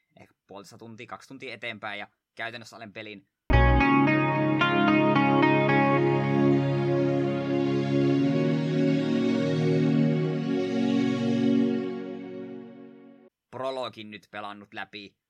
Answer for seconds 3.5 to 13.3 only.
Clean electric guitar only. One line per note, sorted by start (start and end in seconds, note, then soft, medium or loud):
3.53 3.79 C#4 medium
3.80 4.07 C#4 medium
4.07 4.61 D#4 medium
4.61 4.88 F4 medium
4.88 5.15 D#4 medium
5.16 5.42 C#4 medium
5.43 5.68 D#4 medium
5.69 5.96 C#4 medium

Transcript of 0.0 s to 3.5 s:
ehkä puolitoista tuntia, kaksi tuntia eteenpäin ja käytännössä olen pelin